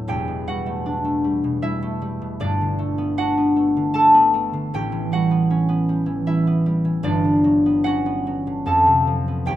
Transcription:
harp
Already playing: D2 A2 F#3 A3 B3 D4 E4 F#4 A4 D5 F#5 A5
0.08 E1 E2 G4 G5
0.28 B2
0.47 G3 F#4 F#5
0.66 A3
0.86 D4
1.05 A3
1.24 G3
1.44 B2
1.62 G3 E4 E5
1.82 A3
2.02 G3
2.22 B2
2.40 G1 G2 D4 D5
2.61 D3
2.79 A3
2.98 B3
3.17 D4 F#4 F#5
3.38 B3
3.56 A3
3.77 D3
3.94 A3 A4 A5
4.14 B3
4.34 A3
4.53 D3
4.74 A1 A2 G4 G5
4.92 E3
5.12 G3 F#4 F#5
5.31 B3
5.50 C#4
5.69 B3
5.89 G3
6.06 E3
6.26 G3 E4 E5
6.47 B3
6.66 G3
6.85 E3
7.03 G1 G2 D4 D5
7.24 D3
7.44 F#3
7.66 B3
7.84 C#4 F#4 F#5
8.06 B3
8.27 F#3
8.47 D3
8.66 F2 A4 A5
8.86 C3
9.07 F3
9.28 B3
9.46 D#1 D#2 G4 G5

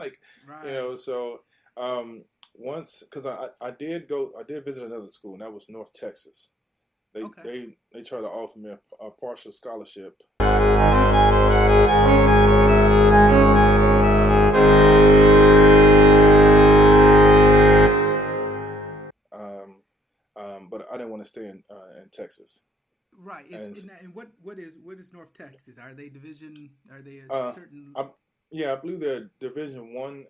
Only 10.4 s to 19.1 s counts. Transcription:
pipe organ
Already playing: G#1 G#2
10.41 F#5
10.58 G#4
10.76 D#3 G#5
10.90 C4 C5
11.12 G#5
11.31 C5
11.49 F#5
11.68 G#4
11.87 G#1 G#2 G#5
12.02 C#4
12.07 C#5
12.26 G#5
12.47 C#5
12.68 E5
12.90 G#4
13.11 G#3 G#5
13.27 C#4
13.32 C#5
13.55 G#5
13.79 C#5
14.02 E5
14.28 G#4
14.52 G#1 G#2 D#3 C4 D#4 G#4 C5

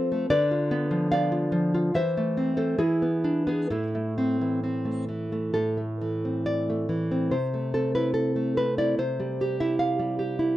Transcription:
nylon-string guitar
Already playing: F3 C4 A4 C5
0.12 A3
0.30 D3 B4 D5
0.51 F4
0.71 B3
0.91 F3
1.12 B3 D5 F5
1.32 F4
1.52 F3
1.74 F4
1.94 E3 C5 E5
2.17 A3
2.37 C4
2.57 A3 A4 C5
2.78 E3 E4 G#4
3.02 B3
3.24 D4
3.47 B3 G#4 B4
3.70 A2 E4 A4
3.95 A3
4.18 C4
4.41 E3
4.64 C4
4.85 A3
5.09 E3
5.32 A3
5.54 A2 A4
5.77 A3
6.01 E3
6.25 C4
6.46 D5
6.70 A3
6.89 E3
7.11 C4
7.31 C3 C5
7.54 A3
7.74 C4 A4
7.95 E4 B4
8.14 A4
8.36 A3
8.57 C4 B4
8.78 E4 D5
8.98 C3 C5
9.20 G3
9.41 G4
9.60 E4 E5
9.79 F5
9.99 G3
10.19 G4
10.39 E4

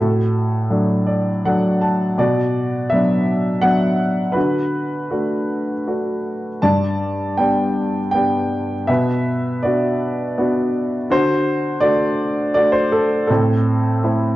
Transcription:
grand piano
Already playing: A2 A4
0.00 F#4
0.70 F#3 A3 D4
1.07 D5
1.45 F#3 A3 D4 F#5
1.81 A5
2.18 B2 F#4 D5
2.90 F#3 B3 D4 E5
3.61 F#3 B3 D4 F#5
4.32 D3 F#4 B4
5.10 A3 D4 F#4
5.87 A3 D4 F#4
6.62 G2 D5 A5
7.37 B3 D4 G4 G5
8.11 B3 D4 G4 G5
8.87 B2 B4 E5
9.63 B3 D4 F#4 D5
10.38 B3 D4 F#4
11.10 D3 F#4 C5
11.80 A3 D4 F#4 D5
12.54 A3 D4 F#4 D5
12.72 C5
12.92 A4
13.27 A2 C4 A4
14.03 A3 C4 E4

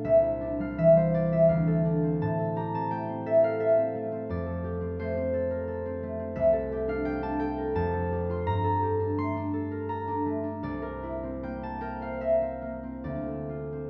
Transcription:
harp
Already playing: D4 D5
0.04 C2 E5
0.22 E4
0.41 D4
0.59 G3 F5
0.78 E3 E5
0.95 G3 C5
1.14 E4 D5
1.32 F4 E5
1.49 D2 F5
1.67 A4
1.85 D4
2.03 C4
2.21 A2 A5
2.39 A4
2.56 G4 A#5
2.74 C4 A5
2.91 A3 G5
3.09 C4
3.26 A4 E5
3.43 A#4 F5
3.59 A4 E5
3.77 C4
3.95 A3
4.12 C4
4.29 F2 D5
4.46 A4
4.64 G4
4.81 C4
4.99 A3 C5
5.17 C4
5.33 A4
5.51 A#4
5.68 A4
5.86 C4
6.03 A3
6.19 C4
6.35 C2 E5
6.53 A4
6.72 G4
6.88 D4 F5
7.05 A3 G5
7.22 D4 A5
7.40 A4 G5
7.58 A#4
7.75 F2 A5
7.94 A4
8.12 G4
8.30 F4 C6
8.46 G2 A#5
8.64 A4
8.83 G4
9.00 D4
9.18 A3 C6
9.36 D4
9.53 A4
9.71 A#4
9.89 A4 A#5
10.07 D4
10.26 A3
10.43 D4
10.63 C2 D5
10.82 A#4
11.03 E4
11.23 C4
11.43 A#3 G5
11.62 C4 A5
11.81 A#4 G5
12.01 C5 F5
12.21 A#4 E5
12.41 C4
12.61 A#3
12.83 C4
13.04 D2 D5
13.27 A4
13.49 F4
13.72 C4

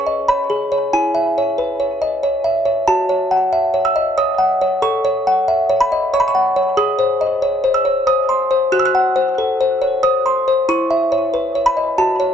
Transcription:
music box
Already playing: C#4 C#5 C#6
0.07 D#5
0.28 C#5 B5
0.50 G#4
0.72 C#5
0.93 E4 G#5
1.15 E5
1.38 C#5
1.58 B4
1.80 C#5
2.02 D#5
2.23 C#5
2.44 E5
2.65 C#5
2.88 F#4 A5
3.09 C#5
3.31 F#5
3.53 E5
3.74 C#5
3.85 E6
3.96 D#5
4.18 C#5 D#6
4.38 F#5
4.61 C#5
4.82 A4 C#6
5.05 C#5
5.27 F#5
5.48 E5
5.69 C#5
5.80 B5
5.92 D#5
6.13 C#5 C#6
6.20 B5
6.28 C#6
6.35 F#5
6.56 C#5
6.77 G#4 D#6
6.99 C5
7.21 D#5
7.42 C#5
7.64 C5
7.74 E6
7.85 C#5
8.07 C5 D#6
8.29 C6
8.51 C5
8.72 F#4 F#6
8.79 E6
8.85 F#6
8.95 F#5
9.16 C5
9.38 A4
9.61 C5
9.82 C#5
10.03 C5 D#6
10.26 C6
10.48 C5
10.69 E4 C#6
10.91 E5
11.12 C#5
11.34 B4
11.55 C#5
11.66 B5
11.77 D#5
11.98 F#4 A5
12.20 C#5

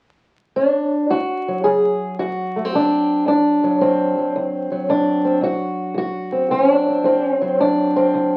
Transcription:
steel-string acoustic guitar
0.56 D4
1.10 D2 F#4
1.48 F#3
1.64 D2 G#4
2.19 D2 F#4
2.56 A3
2.65 C4
2.74 D2 D4
3.26 D2 D4
3.64 F#3
3.81 D2 C4
4.18 F#3
4.36 D2
4.71 F#3
4.89 D2 D4
5.25 C4
5.41 D2 F#4
5.94 D2 F#4
6.32 C4
6.50 D2 C#4
6.71 D4
6.88 C4
7.04 D2 C4
7.23 C#4
7.36 C4
7.42 F#3
7.60 D2 D4
7.96 C4
8.14 D2

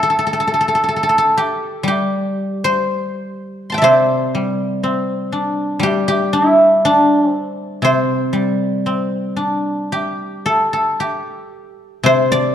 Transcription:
guzheng
Already playing: G3 D4 E4 G4
0.03 A4
0.10 A4
0.19 A4
0.27 A4
0.33 A4
0.40 A4
0.47 A4
0.54 A4
0.61 A4
0.68 A4
0.75 A4
0.84 A4
0.88 A4
0.96 A4
1.03 A4
1.09 A4
1.18 A4
1.37 G4
1.83 G3
1.88 G4
2.64 C5
3.70 A5 C6
3.74 E5 G5
3.82 C3 C5 D5
4.35 G3
4.83 C4
5.32 D4
5.79 G3 G4
6.08 G4
6.33 E4
6.85 D4
7.30 C4
7.82 C3 C5
8.33 G3
8.86 C4
9.36 D4
9.92 G4
10.46 A4
10.73 A4
11.00 G4
12.03 C3 C5
12.32 D5

